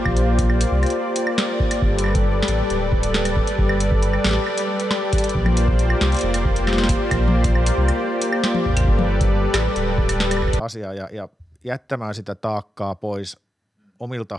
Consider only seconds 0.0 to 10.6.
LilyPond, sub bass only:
\new Staff \with { instrumentName = "Sub bass" } { \clef bass \time 4/4 \key bes \major \tempo 4 = 136 bes,,4. c,8 r2 | g,,4. a,,8 d,,4. r8 | g,,4. a,,8 r2 | bes,,4. c,8 f,,4. r8 |
bes,,4. c,8 r2 | g,,4. a,,8 d,,4. r8 | }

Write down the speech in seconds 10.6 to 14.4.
asiaa ja, ja jättämään sitä taakkaa pois omilta